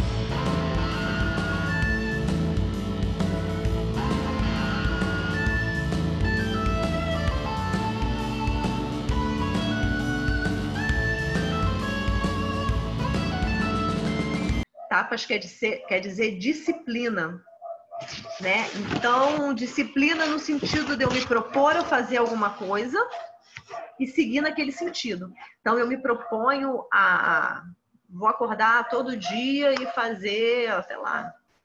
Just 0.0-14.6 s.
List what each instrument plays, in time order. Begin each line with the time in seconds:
0.00 fingered electric bass A1, distorted electric guitar A2 E3 A3, tonewheel organ A3 C#4 E4 A4, kick
0.29 fingered electric bass C#2, tonewheel organ A3 C#4 E4 B4, lead electric guitar G4 E5, open hi-hat
0.44 fingered electric bass E2, tonewheel organ A3 C#4 E4 G4, lead electric guitar G4, snare, open hi-hat
0.48 lead electric guitar E5
0.61 lead electric guitar G4 E5
0.72 fingered electric bass F#2, distorted electric guitar E3 A3, tonewheel organ A3 C#4 E4 A4, kick, open hi-hat
0.77 distorted electric guitar A2, lead electric guitar E5 G5
0.91 fingered electric bass G2, tonewheel organ A3 C#4 E4 A4, lead electric guitar E5 G5, open hi-hat
1.08 lead electric guitar E5 G5
1.20 tonewheel organ A3 C#4 E4 B4, lead electric guitar C#5 A5, kick, open hi-hat
1.36 fingered electric bass F#2, tonewheel organ A3 C#4 E4 A4, lead electric guitar C#5 A5, snare, open hi-hat
1.52 lead electric guitar C#5 A5, snare
1.66 tonewheel organ A3 C#4 E4 B4, lead electric guitar A5, open hi-hat
1.81 fingered electric bass A1, distorted electric guitar A2 E3 A3, tonewheel organ A3 C#4 E4 A4, kick, open hi-hat
2.09 fingered electric bass C#2, tonewheel organ A3 C#4 E4 A4, open hi-hat
2.26 fingered electric bass E2, tonewheel organ A3 C#4 E4 A4, snare, open hi-hat
2.56 fingered electric bass F#2, distorted electric guitar A2 E3 A3, tonewheel organ A3 C#4 E4 A4, kick, open hi-hat
2.71 fingered electric bass G2, tonewheel organ A3 C#4 E4 A4, open hi-hat
3.03 tonewheel organ A3 C#4 E4 A4, kick, open hi-hat
3.19 fingered electric bass F#2, tonewheel organ A3 C#4 E4 B4 E5, snare, open hi-hat
3.35 snare
3.46 tonewheel organ A3 C#4 E4 A4 F#5, open hi-hat
3.64 fingered electric bass A1, distorted electric guitar A2 E3 A3, tonewheel organ A3 C#4 E4 A4, kick, open hi-hat
3.93 fingered electric bass C#2, tonewheel organ A3 C#4 E4 A4, lead electric guitar G4, open hi-hat
3.98 lead electric guitar E5
4.10 fingered electric bass E2, tonewheel organ A3 C#4 E4 A4, lead electric guitar G4 E5, snare, open hi-hat
4.27 lead electric guitar G4 E5
4.38 fingered electric bass F#2, distorted electric guitar A2 E3 A3, tonewheel organ A3 C#4 E4 A4, kick, open hi-hat
4.42 lead electric guitar E5 G5
4.54 fingered electric bass G2, tonewheel organ A3 C#4 E4 A4, lead electric guitar E5 G5, open hi-hat
4.73 lead electric guitar E5 G5
4.84 tonewheel organ A3 C#4 E4 B4, kick, open hi-hat
4.88 lead electric guitar C#5 A5
5.00 fingered electric bass F#2, tonewheel organ A3 C#4 E4 F#4, lead electric guitar C#5 A5, snare, open hi-hat
5.17 lead electric guitar C#5 A5, snare
5.30 tonewheel organ A3 C#4 E4 A4, snare, open hi-hat
5.34 lead electric guitar A5
5.44 fingered electric bass A1, distorted electric guitar A2 E3, tonewheel organ A3 C#4 E4 A4, kick, open hi-hat
5.48 distorted electric guitar A3
5.75 fingered electric bass C#2, tonewheel organ A3 C#4 E4 A4, open hi-hat
5.92 fingered electric bass E2, tonewheel organ A3 C#4 E4 A4, snare, open hi-hat
6.20 fingered electric bass F#2, distorted electric guitar A2 E3 A3, tonewheel organ A3 C#4 E4 A4, kick, open hi-hat
6.24 lead electric guitar A5
6.37 fingered electric bass G2, tonewheel organ A3 C#4 E4 A4, lead electric guitar G5, open hi-hat
6.54 lead electric guitar E5
6.66 tonewheel organ A3 C#4 E4 A4, kick, open hi-hat
6.82 fingered electric bass E2, tonewheel organ A3 C#4 E4 A4, snare, open hi-hat
7.11 tonewheel organ A3 C#4 E4 A4, lead electric guitar D5, open hi-hat
7.27 fingered electric bass D2, distorted electric guitar D3 A3 D4, tonewheel organ A3 D4 F#4 A4, lead electric guitar C5, kick, open hi-hat
7.46 lead electric guitar A4
7.57 fingered electric bass F#2, tonewheel organ A3 D4 F#4 B4, open hi-hat
7.73 fingered electric bass A2, tonewheel organ A3 D4 F#4 A4, snare, open hi-hat
8.02 fingered electric bass B2, distorted electric guitar D3 A3 D4, tonewheel organ A3 D4 F#4 B4, kick, open hi-hat
8.17 fingered electric bass B2, tonewheel organ A3 D4 F#4 A4, open hi-hat
8.46 tonewheel organ A3 D4 F#4 B4, kick, open hi-hat
8.62 fingered electric bass B2, tonewheel organ A3 D4 F#4 A4, snare, open hi-hat
8.89 tonewheel organ A3 D4 F#4 A4, open hi-hat
8.93 snare
9.05 fingered electric bass D2, distorted electric guitar D3, tonewheel organ A3 D4 F#4 A4, kick, open hi-hat
9.10 distorted electric guitar A3 D4, lead electric guitar B4
9.36 fingered electric bass F#2, tonewheel organ A3 D4 F#4 A4, open hi-hat
9.41 lead electric guitar C#5
9.51 fingered electric bass A2, tonewheel organ A3 D4 F#4 B4, snare, open hi-hat
9.57 lead electric guitar E5
9.71 lead electric guitar F#5
9.80 fingered electric bass B2, tonewheel organ A3 D4 F#4 A4, distorted electric guitar A3 D4, kick, open hi-hat
9.85 distorted electric guitar D3
9.97 fingered electric bass B2, tonewheel organ A3 D4 F#4 A4, lead electric guitar F#5, open hi-hat
10.26 tonewheel organ A3 D4 F#4 A4, kick, open hi-hat
10.43 fingered electric bass G1, tonewheel organ A3 D4 F#4 A4, snare, open hi-hat
10.60 snare
10.70 tonewheel organ A3 D4 F#4 A4, open hi-hat
10.75 lead electric guitar A5
10.89 fingered electric bass A1, distorted electric guitar A2 E3 A3, tonewheel organ A3 C#4 E4 A4, kick, open hi-hat
11.18 fingered electric bass C#2, tonewheel organ A3 C#4 E4 A4, open hi-hat
11.34 fingered electric bass E2, tonewheel organ A3 C#4 E4 A4, lead electric guitar G5, snare, open hi-hat
11.52 lead electric guitar E5
11.61 fingered electric bass F#2, distorted electric guitar A2 E3 A3, tonewheel organ A3 C#4 E4 G4, kick, open hi-hat
11.67 lead electric guitar C5
11.79 fingered electric bass G2, tonewheel organ A3 C#4 E4 F#4, lead electric guitar C#5, open hi-hat
12.08 tonewheel organ A3 C#4 E4 A4, kick, open hi-hat
12.24 fingered electric bass F#2, tonewheel organ A3 C#4 E4 A4, snare, open hi-hat
12.52 tonewheel organ A3 C#4 E4 F#4, snare, open hi-hat
12.67 fingered electric bass A1, distorted electric guitar A2 E3 A3, tonewheel organ A3 C#4 E4 A4, kick, open hi-hat
12.96 fingered electric bass C#2, tonewheel organ A3 C#4 E4 A4, open hi-hat
13.00 lead electric guitar C#5
13.13 fingered electric bass E2, tonewheel organ A3 C#4 E4 A4, lead electric guitar E5, snare, open hi-hat
13.32 lead electric guitar F#5
13.41 fingered electric bass F#2, distorted electric guitar E3 A3, tonewheel organ A3 C#4 E4 A4, kick, open hi-hat
13.45 distorted electric guitar A2, lead electric guitar A5
13.58 fingered electric bass G2, tonewheel organ A3 C#4 E4 A4, lead electric guitar E5, snare
13.74 snare
13.87 tonewheel organ A3 C#4 E4 B4, snare
13.96 snare
14.02 fingered electric bass D2, tonewheel organ A3 C#4 E4 A4, snare
14.07 lead electric guitar C6
14.19 snare
14.30 tonewheel organ A3 C#4 E4 A4, snare
14.37 lead electric guitar D6
14.42 snare
14.47 fingered electric bass E1, distorted electric guitar E2 B2, tonewheel organ G#3 B3 E4 G#4, kick, open hi-hat
14.51 distorted electric guitar E3, lead electric guitar C6